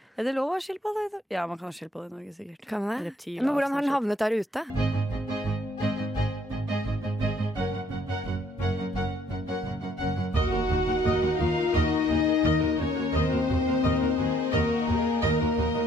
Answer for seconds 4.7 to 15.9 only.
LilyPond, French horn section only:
\new Staff \with { instrumentName = "French horn section" } { \time 4/4 \key ees \dorian \tempo 4 = 86 <aes c'>1 | <bes des'>2.~ <bes des'>8 r8 | ges'4. f'8 ees'4. des'8 | c'2 bes4 bes4 | }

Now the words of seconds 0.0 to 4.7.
Er det lov å ha skilpadde? Ja, man kan ha skilpadde i Norge, sikkert. Kan det? Reptiler, Men hvordan har den havnet der ute?